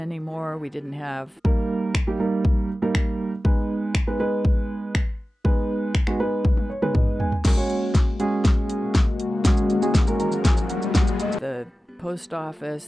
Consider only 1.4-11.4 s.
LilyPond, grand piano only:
\new Staff \with { instrumentName = "Grand piano" } { \time 4/4 \key fis \major \tempo 4 = 120 << { r1 | r1 | r2 r8 cis''8 dis''8 gis''8 | r1 |
r4. ais''8 gis''8 fis''8 fis''8 dis''8 | } \\ { <g ais dis' ais'>4 r16 <g ais dis' g'>16 <g ais dis' ais'>4 r16 <g ais dis' ais'>4 r16 | <gis b dis' b'>4 r16 <gis b dis' b'>16 <gis b dis' b'>4. r4 | <gis b dis' b'>4 r16 <gis b dis' fis'>16 <gis b dis' b'>4 r16 <gis b dis' b'>4 r16 | <gis cis' fis' ais'>16 <gis cis' fis' cis''>4 r16 <gis cis' fis' gis'>4. r4 |
<gis cis' fis' gis'>8 r16 <gis cis' fis' gis'>8 <gis cis' fis' ais'>4. r4 r16 | } >> }